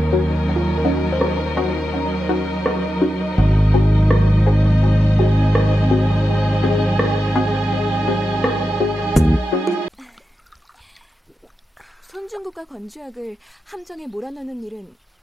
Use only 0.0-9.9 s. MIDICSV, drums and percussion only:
0, 0, Header, 1, 2, 480
1, 0, Start_track
1, 0, Tempo, 722892
1, 324, Time_signature, 4, 2, 24, 8
1, 6562, End_track
2, 0, Start_track
2, 0, Title_t, "Drums"
2, 324, Note_on_c, 9, 69, 50
2, 390, Note_off_c, 9, 69, 0
2, 805, Note_on_c, 9, 37, 69
2, 871, Note_off_c, 9, 37, 0
2, 1285, Note_on_c, 9, 69, 45
2, 1351, Note_off_c, 9, 69, 0
2, 1765, Note_on_c, 9, 37, 72
2, 1765, Note_on_c, 9, 69, 47
2, 1831, Note_off_c, 9, 37, 0
2, 1831, Note_off_c, 9, 69, 0
2, 2244, Note_on_c, 9, 69, 49
2, 2311, Note_off_c, 9, 69, 0
2, 2726, Note_on_c, 9, 37, 74
2, 2726, Note_on_c, 9, 69, 46
2, 2792, Note_off_c, 9, 37, 0
2, 2792, Note_off_c, 9, 69, 0
2, 3204, Note_on_c, 9, 69, 45
2, 3271, Note_off_c, 9, 69, 0
2, 3446, Note_on_c, 9, 69, 24
2, 3512, Note_off_c, 9, 69, 0
2, 3686, Note_on_c, 9, 37, 76
2, 3686, Note_on_c, 9, 69, 48
2, 3752, Note_off_c, 9, 37, 0
2, 3752, Note_off_c, 9, 69, 0
2, 4164, Note_on_c, 9, 69, 46
2, 4230, Note_off_c, 9, 69, 0
2, 4643, Note_on_c, 9, 37, 74
2, 4643, Note_on_c, 9, 69, 44
2, 4710, Note_off_c, 9, 37, 0
2, 4710, Note_off_c, 9, 69, 0
2, 5124, Note_on_c, 9, 69, 45
2, 5190, Note_off_c, 9, 69, 0
2, 5363, Note_on_c, 9, 69, 25
2, 5430, Note_off_c, 9, 69, 0
2, 5605, Note_on_c, 9, 37, 72
2, 5605, Note_on_c, 9, 69, 46
2, 5671, Note_off_c, 9, 37, 0
2, 5671, Note_off_c, 9, 69, 0
2, 6084, Note_on_c, 9, 36, 103
2, 6085, Note_on_c, 9, 69, 56
2, 6150, Note_off_c, 9, 36, 0
2, 6151, Note_off_c, 9, 69, 0
2, 6562, End_track
0, 0, End_of_file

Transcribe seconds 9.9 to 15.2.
손중국과 건주약을 함정에 몰아넣는 일은